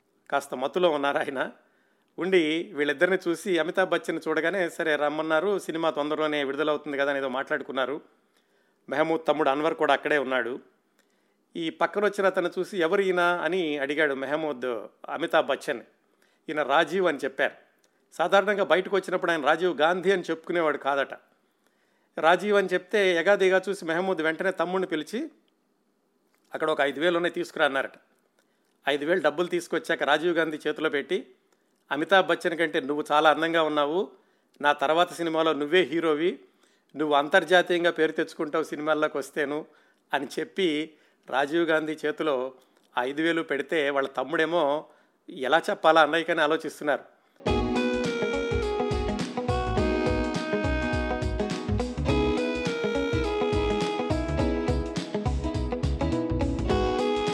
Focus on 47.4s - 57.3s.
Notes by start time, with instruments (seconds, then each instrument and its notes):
47.46 fm bass G#1, clean electric guitar G#3, fm electric piano A#3 B3 D#4 F#4, string section B3 F#4 G#4, tenor saxophone G#4, kick, closed hi-hat, tambourine
47.64 muted clean electric guitar stroke
47.75 clean electric guitar B3, tenor saxophone B4, closed hi-hat, tambourine
47.93 fm bass G#1, closed hi-hat
48.04 tenor saxophone A#4, muted clean electric guitar stroke, snare, clap, closed hi-hat, tambourine
48.22 clean electric guitar G#3
48.33 fm bass G#1, clean electric guitar C#4, closed hi-hat
48.51 fm bass G#1, string section B3 F#4 G#4, kick, closed hi-hat
48.62 tenor saxophone G#4, closed hi-hat, tambourine
48.80 clean electric guitar B3
48.90 fm bass F#1, string section B3 F#4 G#4, muted clean electric guitar stroke, kick, closed hi-hat, tambourine
49.08 clean electric guitar G#3, closed hi-hat
49.20 muted clean electric guitar stroke, snare, clap, closed hi-hat, tambourine
49.37 clean electric guitar B3
49.48 fm bass B1, clean electric guitar B3, tenor saxophone F#4, kick, open hi-hat, tambourine
49.67 fm bass A1, closed hi-hat
49.76 clean electric guitar G#3, fm electric piano A#3 B3 D#4 F#4, string section B3 F#4 G#4, tenor saxophone D#4, kick, closed hi-hat, tambourine
49.95 muted clean electric guitar stroke
50.06 fm bass G#1, clean electric guitar B3, kick, closed hi-hat, tambourine
50.24 closed hi-hat
50.35 tenor saxophone D#4, muted clean electric guitar stroke, snare, clap, closed hi-hat, tambourine
50.53 clean electric guitar G#3
50.64 fm bass B1, clean electric guitar C#4, kick, closed hi-hat
50.82 string section B3 F#4 G#4, closed hi-hat
50.93 kick, closed hi-hat, tambourine
51.11 fm bass G#1, clean electric guitar B3
51.22 fm bass G#1, muted clean electric guitar stroke, kick, closed hi-hat, tambourine
51.39 clean electric guitar G#3, string section B3 F#4 G#4, closed hi-hat
51.51 snare, clap, closed hi-hat, tambourine
51.68 fm bass G#2, kick
51.80 clean electric guitar B3, open hi-hat, tambourine
51.97 fm bass D2, closed hi-hat
52.07 fm bass C#2, fm electric piano B3 D#4 E4 G#4, string section B3 D#4 E4, clean electric guitar C#4, tenor saxophone G#4, kick, closed hi-hat, tambourine
52.26 muted clean electric guitar stroke
52.37 clean electric guitar B3, tenor saxophone B4, closed hi-hat, tambourine
52.55 fm bass B1, closed hi-hat
52.66 tenor saxophone A#4, muted clean electric guitar stroke, snare, clap, closed hi-hat, tambourine
52.84 clean electric guitar G#3
52.95 fm bass B1, clean electric guitar C#4, closed hi-hat
53.13 fm bass B1, string section B3 D#4 E4, kick, closed hi-hat
53.24 tenor saxophone G#4, closed hi-hat, tambourine
53.41 clean electric guitar B3
53.52 fm bass G#1, string section B3 D#4 E4, muted clean electric guitar stroke, kick, closed hi-hat, tambourine
53.70 clean electric guitar G#3, closed hi-hat
53.81 muted clean electric guitar stroke, snare, clap, closed hi-hat, tambourine
53.99 clean electric guitar B3
54.10 fm bass B1, clean electric guitar D#4, tenor saxophone E4, kick, open hi-hat, tambourine
54.28 fm bass D2, closed hi-hat
54.38 fm electric piano B3 E4 G#4 D#5, string section B3 D#4 E4, clean electric guitar C#4, kick, closed hi-hat, tambourine
54.57 muted clean electric guitar stroke
54.68 fm bass C#2, clean electric guitar B3, kick, closed hi-hat, tambourine
54.86 closed hi-hat
54.96 muted clean electric guitar stroke, snare, clap, closed hi-hat, tambourine
55.15 clean electric guitar G#3
55.25 fm bass C#2, clean electric guitar B3, kick, open hi-hat
55.43 string section B3 D#4 E4, closed hi-hat
55.54 fm bass B1, kick, closed hi-hat, tambourine
55.72 clean electric guitar B3
55.83 fm bass C#2, muted clean electric guitar stroke, kick, snare, closed hi-hat, tambourine
56.01 fm bass D#2, string section B3 D#4 E4, clean electric guitar C#4, closed hi-hat
56.11 fm electric piano B3 D#4 E4 B4, closed hi-hat, high tom
56.30 fm bass B1, mid tom
56.41 fm bass A#1, clean electric guitar C#4, mid tom, open hi-hat
56.59 fm bass A1, closed hi-hat, floor tom
56.69 fm bass G#1, clean electric guitar G#3, fm electric piano B3 D#4 F#4 B4, string section B3 F#4 G#4, tenor saxophone F#4, kick, crash, tambourine
56.88 muted clean electric guitar stroke
56.99 clean electric guitar B3, tenor saxophone G#4, closed hi-hat, tambourine
57.16 fm bass G#1, closed hi-hat
57.27 muted clean electric guitar stroke, snare, clap, closed hi-hat, tambourine